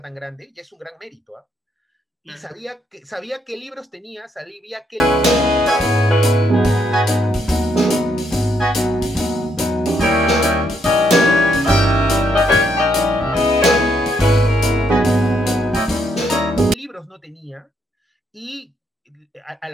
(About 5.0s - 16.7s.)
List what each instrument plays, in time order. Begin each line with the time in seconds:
Already playing: upright bass C#2, hollow-body jazz guitar C#3 G#3, grand piano E3 B3 C#4 G#4, trumpet section E4 B4 C#5 G#5, saxophone section B4
5.00 saxophone section G#3 C#4 E4, hollow-body jazz guitar B3 E4
5.24 saxophone section C#4 G#4 B4 D#5, snare, ride
5.38 hollow-body jazz guitar C#3 G#3 B3 E4
5.65 saxophone section B3 E4 G#4 C#5, trumpet section E4 B4 C#5 G#5, muted upright bass stroke, open hi-hat
5.79 upright bass G#2, hollow-body jazz guitar C#3 G#3 B3 E4, open hi-hat
6.10 saxophone section G#3 C#4 E4 B4
6.23 hollow-body jazz guitar C#3 G#3 B3 E4, closed hi-hat
6.50 grand piano F#3 B3 D#4 G#4, saxophone section D#4
6.54 saxophone section F#3 B3 G#4
6.63 hollow-body jazz guitar G#2 F#3 B3 D#4, upright bass G#2, open hi-hat
6.92 trumpet section F#4 B4 D#5 G#5
7.06 hollow-body jazz guitar G#2 F#3 B3 D#4, closed hi-hat
7.34 upright bass A2, open hi-hat
7.48 upright bass D#2, hollow-body jazz guitar G#2 F#3 B3 D#4, open hi-hat
7.76 grand piano F#3 B3 D#4 G#4, snare
7.89 hollow-body jazz guitar G#2 F#3 B3 D#4, closed hi-hat
8.18 open hi-hat
8.31 upright bass G#1, hollow-body jazz guitar G#2 F#3 B3 D#4, open hi-hat
8.60 trumpet section F#4 B4 D#5 G#5
8.75 hollow-body jazz guitar G#2 F#3 B3 D#4, closed hi-hat
9.01 upright bass A1, open hi-hat
9.15 upright bass D#2, hollow-body jazz guitar G#2 F#3 B3, open hi-hat
9.19 hollow-body jazz guitar D#4
9.57 upright bass E2, hollow-body jazz guitar G#2 F#3 B3 D#4, closed hi-hat
9.86 grand piano E3 C#4 D#4 G4, open hi-hat
9.99 upright bass D#2, hollow-body jazz guitar D#3 G3 C#4, saxophone section G3 C#4 E4 A#4, trumpet section E4 C#5 D#5 G5, open hi-hat
10.03 hollow-body jazz guitar E4
10.28 snare
10.42 hollow-body jazz guitar D#3 G3 C#4 E4, trumpet section E4 C#5 D#5 G5, closed hi-hat
10.69 muted upright bass stroke, open hi-hat
10.84 upright bass A#1, hollow-body jazz guitar D#3 G3 C#4 E4, saxophone section C#4 G4 A#4 D#5, open hi-hat
11.11 grand piano D#3 E3 C#4 G4, saxophone section A#3 E4 G4 C#5, snare, ride
11.26 hollow-body jazz guitar D#3 G3 C#4 E4
11.53 upright bass C#2, open hi-hat
11.65 upright bass G1, hollow-body jazz guitar D#3 G3 C#4, grand piano E3 C#4 D#4, saxophone section C#4 G4 A#4 D#5 E5, trumpet section D#4 C#5 G5, open hi-hat
11.69 hollow-body jazz guitar E4, grand piano G4
12.09 hollow-body jazz guitar D#3 G3 C#4 E4, closed hi-hat
12.35 saxophone section C#4 G4 A#4 D#5, open hi-hat
12.48 hollow-body jazz guitar D#3 G3, saxophone section A#3 E4 G4 C#5, open hi-hat
12.53 upright bass A#1, hollow-body jazz guitar C#4 E4
12.77 saxophone section C#4 G4 A#4 D#5
12.94 hollow-body jazz guitar D#3 G3 C#4 E4, closed hi-hat
13.19 upright bass C2, saxophone section C#4 G4 A#4 E5
13.33 upright bass C#2, hollow-body jazz guitar C#3, saxophone section B3 E4 G#4 D#5, open hi-hat
13.37 hollow-body jazz guitar G#3 B3 E4
13.61 saxophone section B3 E4 G#4 C#5, trumpet section E4 B4 C#5 G#5, snare, ride
13.78 hollow-body jazz guitar C#3 G#3 B3 E4
14.06 muted upright bass stroke, open hi-hat
14.19 upright bass G#1, hollow-body jazz guitar C#3 G#3 B3 E4, saxophone section G#3 C#4 E4 B4, open hi-hat
14.46 saxophone section G#3 C#4 E4 A#4
14.62 hollow-body jazz guitar C#3 G#3 B3 E4, closed hi-hat
14.89 saxophone section F#3 B3 D#4 G#4, grand piano F#3 B3 D#4 G#4, trumpet section F#4 B4 D#5 G#5
15.04 upright bass G#1, hollow-body jazz guitar G#2 F#3 B3 D#4, open hi-hat
15.46 hollow-body jazz guitar G#2 F#3 B3 D#4, closed hi-hat
15.73 upright bass D2, trumpet section E4 C#5 D#5 G5, open hi-hat
15.88 upright bass D#2, hollow-body jazz guitar D#3 G3 C#4 E4, open hi-hat
16.16 snare
16.30 hollow-body jazz guitar D#3 G3 C#4 E4, trumpet section E4 C#5 D#5 A#5, closed hi-hat
16.56 upright bass G1, grand piano F#3 B3 D#4 G#4, open hi-hat
16.70 upright bass G#1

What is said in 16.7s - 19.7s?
libros no tenía, y al